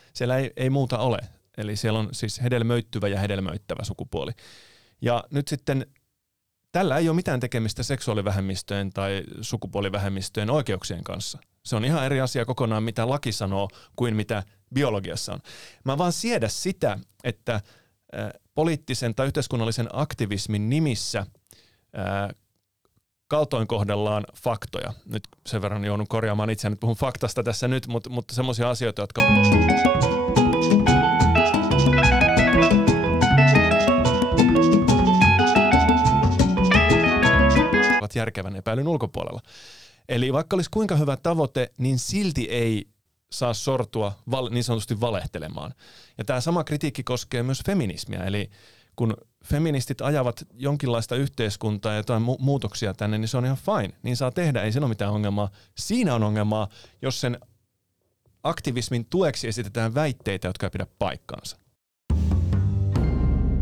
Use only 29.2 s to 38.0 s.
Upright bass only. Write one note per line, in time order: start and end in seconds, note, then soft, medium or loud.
29.28 29.47 G#2 loud
29.53 29.66 E2 loud
29.95 30.08 E2 medium
30.28 30.41 E3 medium
30.45 30.71 E3 medium
30.79 30.86 E2 medium
30.88 30.94 C#2 medium
30.96 31.15 E3 medium
31.21 31.34 E2 loud
31.70 31.97 C#2 medium
32.05 32.11 B1 medium
32.22 32.34 E2 loud
32.38 32.51 E3 medium
32.54 32.61 E3 loud
32.71 32.84 E3 loud
32.88 33.01 E2 loud
33.06 33.19 E2 medium
33.30 33.50 C#3 loud
33.57 33.69 E2 medium
33.98 34.11 E2 medium
34.32 34.44 E3 medium
34.48 34.74 E3 loud
34.82 34.88 E2 medium
34.90 34.96 F#2 medium
34.99 35.18 F#3 loud
35.24 35.37 F#2 loud
35.73 35.99 D#2 medium
36.08 36.14 C#2 medium
36.24 36.37 F#2 medium
36.40 36.53 F#3 medium
36.58 36.64 F#3 loud
36.75 36.87 D#2 loud
36.90 37.03 E2 medium
37.16 37.22 E2 medium
37.33 37.53 C#2 medium
37.58 37.71 E3 medium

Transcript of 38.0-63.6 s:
ovat järkevän epäilyn ulkopuolella. Eli vaikka olisi kuinka hyvä tavoite, niin silti ei saa sortua val, niin sanotusti valehtelemaan. Ja tämä sama kritiikki koskee myös feminismiä, eli kun feministit ajavat jonkinlaista yhteiskuntaa ja jotain mu- muutoksia tänne, niin se on ihan fine. Niin saa tehdä, ei siinä ole mitään ongelmaa. Siinä on ongelmaa, jos sen aktivismin tueksi esitetään väitteitä, jotka ei pidä paikkaansa.